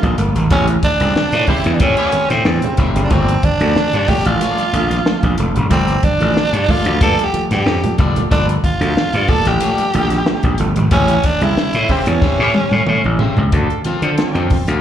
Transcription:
Already playing: F4
0.02 A#1 G2 D3, kick, closed hi-hat, low conga
0.18 G1 A3 A#3, closed hi-hat
0.35 G#1, closed hi-hat, low conga
0.50 A1 C#3 G3 C4 C#4 G4 C5 E5, kick, closed hi-hat
0.68 closed hi-hat, muted conga
0.83 A2 D4, kick, closed hi-hat, high conga
1.00 C2 C#3 G3 C4, closed hi-hat
1.16 muted slap bass stroke, snare, muted conga, high conga
1.32 A2, closed hi-hat
1.47 C#3 G3 C4 C#4 E4 G4 C5 E5, kick, open hi-hat, high conga, low conga
1.64 E2, closed hi-hat
1.74 D4
1.80 A2 G3 C4 C#4 G4 C5 E5, kick, closed hi-hat, muted conga
1.97 A2 E4 G4 C#5, closed hi-hat
2.12 G3 C4, muted slap bass stroke, closed hi-hat, high conga
2.30 A2 C4, snare, closed hi-hat, high conga
2.45 E2, snare, muted conga
2.62 C#3 G3 C4, closed hi-hat, low conga
2.77 F1 A2 C#4 G4 C5 E5, kick, closed hi-hat
2.95 F#1 C#3 G3 C4, closed hi-hat
3.04 D4
3.10 G1 A#2 F3 A3 A#3 C4 F4 A4 D5, kick, closed hi-hat, muted conga
3.28 closed hi-hat
3.43 G2 D4, kick, closed hi-hat, high conga
3.60 D2 A#2 F3 A3, closed hi-hat
3.76 muted slap bass stroke, snare, muted conga, high conga
3.93 G2, closed hi-hat
4.08 A#2 F3 A3 A#3 F4 G4 A4 D5, kick, open hi-hat, high conga, low conga
4.25 A1 F4, closed hi-hat
4.40 F3 A3 A#3 F4 A4 D5, closed hi-hat, muted conga
4.58 G2, closed hi-hat, muted conga
4.73 A#1 F3 A3, closed hi-hat, high conga
4.91 snare, closed hi-hat, high conga
5.06 F3 A3, snare, muted conga
5.23 A#1 G2, kick, closed hi-hat, muted conga, low conga
5.38 F1 F3 A3, closed hi-hat
5.56 F#1, closed hi-hat, low conga
5.70 G1 A#2 F3 A3 A#3 C4 F4 A4 D5, kick, closed hi-hat
5.88 closed hi-hat, muted conga
6.03 G2 D4, kick, closed hi-hat, high conga
6.20 A1 A#2 F3 A3, closed hi-hat
6.37 snare, muted conga, high conga
6.53 G2, closed hi-hat, muted conga
6.68 A#2 F3 A3 A#3 F4 A4 D5, kick, open hi-hat, high conga, low conga
6.85 D2, closed hi-hat
7.01 G2 F3 A3 A#3 F4 A4 D5, kick, closed hi-hat
7.18 G2, closed hi-hat, muted conga
7.24 G4
7.33 F3 A3, muted slap bass stroke, closed hi-hat, high conga
7.51 G2 G4, snare, closed hi-hat, high conga
7.66 F2, snare, muted conga
7.83 A#2 F3 A3, closed hi-hat, muted conga, low conga
7.98 F#1 G2 A#3 F4 A4 D5, kick, closed hi-hat
8.16 A#2 F3 A3, closed hi-hat, low conga
8.31 G1 A#2 F3 A3 A#3 D4 F4 A4 D5, kick, closed hi-hat
8.49 closed hi-hat, muted conga
8.64 G2 F4, kick, closed hi-hat, high conga
8.81 D2 A#2 F3 A3, closed hi-hat
8.96 muted slap bass stroke, snare, high conga
9.13 G2, closed hi-hat, muted conga
9.28 A#2 F3 A3 A#3 F4 A4 D5, kick, open hi-hat, high conga, low conga
9.45 A1 G4, closed hi-hat
9.60 F3 A3 A#3 F4 A4 D5, closed hi-hat
9.78 G2, closed hi-hat
9.94 A#1 F3 A3, closed hi-hat, high conga
10.10 snare, closed hi-hat, high conga
10.26 F3 A3, snare, muted conga
10.43 A#1 G2, kick, closed hi-hat, muted conga, low conga
10.58 G1 F3 A3, closed hi-hat
10.76 G#1, closed hi-hat, low conga
10.91 A1 C#3 G3 C4 C#4 G4 C5 E5, kick, closed hi-hat
11.08 closed hi-hat
11.24 A2 D4, kick, closed hi-hat, high conga
11.41 C2 C#3 G3 C4 E4, closed hi-hat
11.57 muted slap bass stroke, snare, high conga
11.73 A2, closed hi-hat
11.88 C#3 G3 C4 C#4 E4 G4 C5 E5, kick, open hi-hat, high conga, low conga
12.06 E2 C#4, closed hi-hat
12.21 G3 C4 C#4 G4 C5 E5, kick, snare, muted conga, high conga
12.39 A2 E4 G4 C#5, muted conga
12.54 G3 C4, high tom, high conga
12.72 A2, high tom, high conga
12.87 A2, mid tom, muted conga
13.04 A1, muted conga, low conga
13.19 C#3 G3 C4 C#4 G4 C5 E5, floor tom
13.37 C#2 G3 C4, floor tom, low conga
13.52 D2 D3 D4 F4 A4, kick, closed hi-hat
13.70 closed hi-hat
13.85 F3 C4 F4 A4 C5 F5, muted slap bass stroke, closed hi-hat, high conga
14.02 D3 F4 A4 C5, closed hi-hat
14.18 F3 C4, snare, closed hi-hat, muted conga, high conga
14.35 F2 D3 F4 A4 C5 G5, closed hi-hat, muted conga
14.50 F3 C4, kick, open hi-hat, high conga, low conga
14.67 D2 F4 A4 C5 F5, closed hi-hat

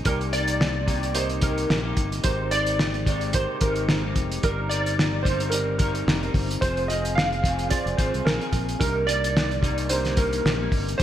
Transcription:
0.04 C2 C3 A#3 D#4 G4 A#4, kick, closed hi-hat
0.09 D5
0.21 closed hi-hat
0.31 C3 A#3 D#4 G4 D5, closed hi-hat
0.48 closed hi-hat
0.61 snare
0.86 C3 A#3 D#4 G4, kick, closed hi-hat
1.03 closed hi-hat
1.13 C3 A#3 D#4 G4 A#4 C5, closed hi-hat
1.17 D#5
1.29 closed hi-hat
1.41 C3 A#3 D#4 G4 A#4, kick, closed hi-hat
1.58 closed hi-hat
1.70 A#1, snare
1.83 C3 A#3 D#4 G4
1.97 G1, kick, closed hi-hat
2.12 closed hi-hat
2.23 G#1 G#3 C4 D#4 G4 A#4 C5, kick, closed hi-hat
2.51 G#3 C4 D#4 G4 D5, closed hi-hat
2.66 closed hi-hat
2.79 snare
2.94 closed hi-hat
3.06 G#3 C4 D#4 G4, kick, closed hi-hat
3.21 closed hi-hat
3.33 G#3 C4 D#4 G4 A#4 C5, kick, closed hi-hat
3.60 G#1 G#3 C4 D#4 G4 A#4, kick, closed hi-hat
3.76 closed hi-hat
3.89 snare
4.04 G#3 C4 D#4 G4
4.16 F1, kick, closed hi-hat
4.32 closed hi-hat
4.43 G1 G3 C4 D#4 G4 A#4 D5, kick, closed hi-hat
4.47 A#4
4.69 G3 C4 D#4 A#4 D5, closed hi-hat
4.86 closed hi-hat
4.99 snare
5.23 G3 C4 D#4 A#4 C5, kick, closed hi-hat
5.40 closed hi-hat
5.50 G3 C4 D#4 G4 A#4, closed hi-hat
5.54 D#4 A#4 D5
5.78 G3 C4 D#4 A#4, kick, closed hi-hat
5.95 closed hi-hat
6.07 F1, snare
6.21 G3 C4 D#4 A#4, closed hi-hat
6.34 G1, kick, open hi-hat
6.51 closed hi-hat
6.61 F1 F3 C4 F4 G#4 C5, kick, closed hi-hat
6.77 closed hi-hat
6.88 F3 C4 F4 G#4 D#5, closed hi-hat
7.05 closed hi-hat
7.15 F5, snare
7.33 closed hi-hat
7.43 F3 C4 F4 G#4, kick, closed hi-hat
7.59 closed hi-hat
7.70 F3 C4 F4 G#4 C5 D5, kick, closed hi-hat
7.86 F1, closed hi-hat
7.97 G#1 F3 C4 F4 G#4 C5, kick, closed hi-hat
8.14 C2, closed hi-hat
8.25 A#1 A#4, snare
8.39 F3 C4 F4 G#4, closed hi-hat
8.53 A#1, kick, closed hi-hat
8.69 closed hi-hat
8.79 C2 C3 G3 A#3 D4 D#4 G4 A#4, kick, closed hi-hat
9.06 C3 G3 A#3 D#4 D5, closed hi-hat
9.24 closed hi-hat
9.37 snare
9.51 closed hi-hat
9.61 C3 G3 A#3 D#4, kick, closed hi-hat
9.78 closed hi-hat
9.88 C3 G3 A#3 D4 D#4 G4 C5, closed hi-hat
9.92 A#4
10.05 snare, closed hi-hat
10.16 C3 G3 A#3 D#4 A#4, kick, closed hi-hat
10.33 closed hi-hat
10.45 A#1, snare
10.59 C3 G3 A#3 D#4
10.72 G1, kick, open hi-hat
10.89 closed hi-hat
10.98 G#2 G3 C4 C5, kick, closed hi-hat

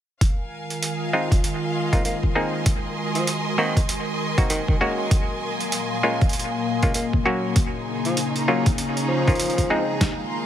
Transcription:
0.21 D#3 G#3 F4 F5, kick, closed hi-hat
0.27 A#4
0.39 G#5
0.70 closed hi-hat
0.83 closed hi-hat
0.94 D#5
1.13 G#3 C4 D#4 F4
1.32 C6, kick, closed hi-hat
1.44 closed hi-hat
1.93 G#3 A#3 C4 D#4 F4, kick, closed hi-hat
2.05 A#3, closed hi-hat
2.23 kick
2.35 A#3 C4 D#4 G#4
2.66 D#3 F#4, kick, closed hi-hat
3.15 F3, closed hi-hat
3.27 closed hi-hat
3.58 D#3 A#3 C4 D#4 F#4
3.77 kick, closed hi-hat
3.89 closed hi-hat
4.38 A#3 C4 D#4 F#4, kick, closed hi-hat
4.50 D#3, closed hi-hat
4.68 D#3, kick
4.81 G#3 A#3 C#4 F#4
5.11 A#2 F#3 A#3 F5, kick, closed hi-hat
5.60 closed hi-hat
5.72 closed hi-hat
6.03 G#3 A#3 C#4 F4
6.21 kick, closed hi-hat
6.29 closed hi-hat
6.33 closed hi-hat
6.39 closed hi-hat
6.83 G#3 A#3 C#4 F4, kick, closed hi-hat
6.94 A#3, closed hi-hat
7.13 kick
7.25 F#3 A#3 C#4 F#4
7.56 C#3 D#4, kick, closed hi-hat
7.75 G#4
8.05 F3, closed hi-hat
8.17 closed hi-hat
8.25 C#4
8.36 closed hi-hat
8.41 A#5
8.48 F#3 A#3 C#4 F4
8.66 kick, closed hi-hat
8.78 closed hi-hat
8.97 closed hi-hat
9.09 F3
9.28 D#3 A#3 C#4 F4, kick, closed hi-hat
9.29 closed hi-hat
9.35 closed hi-hat
9.39 closed hi-hat
9.46 closed hi-hat
9.50 closed hi-hat
9.58 kick, closed hi-hat
9.70 G#3 C4 D#4 G#4
10.00 D#3 G#3 F4 F5, kick, snare, closed hi-hat
10.21 A#4 C6

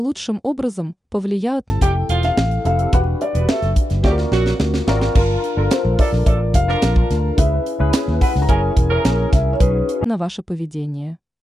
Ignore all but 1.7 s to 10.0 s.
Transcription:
Already playing: C4 E4 G4 A4 A5
1.81 F1 G3 G4 G5, kick, closed hi-hat
2.09 E1 F3 F4, closed hi-hat
2.23 F5, snare, closed hi-hat
2.37 A1, snare
2.51 closed hi-hat
2.64 F1 C4 E4 G4 A4 F5, closed hi-hat
2.79 closed hi-hat
2.93 E1 D4 F#4 G4 B4 F#5, kick, closed hi-hat
3.21 D5, closed hi-hat
3.34 E1 B3 B4, closed hi-hat
3.48 A3 A4 E5, snare
3.62 F#1, snare, closed hi-hat
3.76 kick, closed hi-hat
3.90 F#1, snare, closed hi-hat
4.04 D2 G3 C4 F4 F#4 G4 A4 D5, kick, snare
4.11 A#4
4.18 snare
4.32 A#1 F#3 F#4, snare
4.46 snare
4.60 D2, snare
4.74 snare
4.87 G#1 C4 F4 F#4 A#4 D5, snare
5.01 snare
5.15 G1 D4 F4 A#4 A5, kick, crash
5.44 closed hi-hat
5.57 G1 D4 F4 A4 A#4
5.71 C5, snare, closed hi-hat
5.85 A#1
5.99 F3 D4 A4 D5, kick, open hi-hat
6.13 A#1, snare
6.26 A1 F3 D4 A4 D5, kick, closed hi-hat
6.54 F1 F5, kick, closed hi-hat
6.68 F3 D4 F4 A#4 A5, snare
6.82 A#1, snare, closed hi-hat
6.96 kick
7.10 D2, snare, closed hi-hat
7.37 C#2 C#4 E4 G#4 B4 E5, kick, closed hi-hat
7.66 closed hi-hat
7.79 C#2 C#4 E4 G#4 B4
7.93 snare, closed hi-hat
8.07 D#2, snare
8.21 G#3 E4 B4 F#5, kick, open hi-hat
8.35 C#2, snare
8.42 A#5
8.48 F#1 E3 C#4 E4 G#4 A#4 G#5, kick, closed hi-hat
8.77 E1, kick, closed hi-hat
8.90 E3 C#4 E4 G#4 A#4
9.05 A#1, snare, closed hi-hat
9.33 C2 E5, kick, snare, closed hi-hat
9.53 C#5
9.60 B1 C#4 D#4 F#4 G#4 B4, kick, closed hi-hat
9.89 closed hi-hat
10.01 C#4

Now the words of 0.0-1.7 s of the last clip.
лучшим образом повлияет